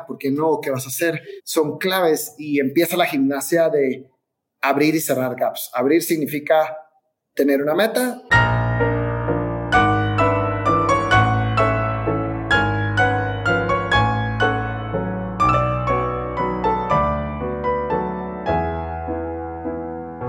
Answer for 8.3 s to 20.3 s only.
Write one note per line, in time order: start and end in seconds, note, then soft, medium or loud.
8.31 8.78 A#1 medium
8.31 9.70 A#5 loud
8.31 9.69 F6 loud
8.31 9.73 A#6 loud
8.80 9.23 D4 medium
8.80 9.23 A#4 medium
9.27 9.70 F3 medium
9.27 9.70 D4 medium
9.27 9.70 A#4 medium
9.72 10.19 G#1 medium
9.72 10.16 F#5 loud
9.72 10.17 D6 loud
9.72 10.19 F#6 loud
10.18 10.64 D4 medium
10.18 10.64 B4 medium
10.18 10.64 E5 medium
10.18 10.64 B5 medium
10.18 10.67 E6 loud
10.66 11.10 E3 medium
10.66 11.10 D4 medium
10.66 11.10 B4 medium
10.66 10.89 D5 medium
10.66 10.90 D6 loud
10.89 11.12 C#5 medium
10.89 11.11 C#6 loud
11.11 11.58 A1 medium
11.11 11.56 F#5 loud
11.11 11.56 C#6 loud
11.11 11.58 F#6 loud
11.57 12.03 C#4 medium
11.57 12.03 A4 medium
11.57 12.49 E5 medium
11.57 12.49 C#6 medium
11.57 12.52 E6 loud
12.06 12.49 E3 medium
12.06 12.49 C#4 medium
12.06 12.49 A4 medium
12.51 12.98 G#1 medium
12.51 12.95 G#5 medium
12.51 12.95 F6 loud
12.51 12.98 G#6 loud
12.97 13.44 C#4 medium
12.97 13.44 B4 medium
12.97 13.44 F#5 loud
12.97 13.47 F#6 loud
13.46 13.90 F3 medium
13.46 13.91 C#4 medium
13.46 13.91 B4 medium
13.46 13.69 F5 medium
13.46 13.70 F6 loud
13.69 13.92 C#5 medium
13.69 13.91 C#6 loud
13.92 14.40 A1 medium
13.92 14.37 G#5 loud
13.92 14.37 C#6 medium
13.92 14.40 G#6 loud
14.40 14.89 C#4 medium
14.40 14.89 A4 medium
14.40 15.37 F#5 medium
14.40 15.37 C#6 medium
14.40 15.41 F#6 loud
14.93 15.38 F#3 medium
14.93 15.38 C#4 medium
14.93 15.38 A4 medium
15.40 15.87 B1 medium
15.40 15.47 D6 loud
15.49 15.55 E6 medium
15.53 15.86 D5 medium
15.53 15.88 D6 loud
15.87 16.35 B3 medium
15.87 16.35 F#4 medium
15.87 16.35 C#5 medium
15.87 16.38 C#6 medium
16.37 16.88 F#3 medium
16.37 16.88 B3 soft
16.37 16.88 F#4 medium
16.37 16.63 B4 medium
16.37 16.64 B5 medium
16.64 16.90 A4 medium
16.64 16.91 A5 medium
16.90 17.39 D2 medium
16.90 17.61 D5 medium
16.90 17.61 B5 medium
16.90 17.65 D6 loud
17.40 17.88 B3 medium
17.40 17.88 F#4 medium
17.64 17.90 B4 medium
17.64 17.91 B5 medium
17.90 18.44 F#3 soft
17.90 18.44 B3 soft
17.90 18.44 F#4 medium
17.90 18.44 A4 medium
17.90 18.47 A5 medium
18.46 19.06 E2 medium
18.46 20.28 G#4 medium
18.46 20.28 E5 medium
18.46 20.28 G#5 medium
19.07 19.61 B3 soft
19.07 19.62 E4 soft
19.65 20.17 B3 soft
19.65 20.17 E4 medium
20.21 20.28 B2 medium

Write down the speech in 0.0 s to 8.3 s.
¿Por qué no? ¿Qué vas a hacer? Son claves y empieza la gimnasia de abrir y cerrar gaps. Abrir significa tener una meta,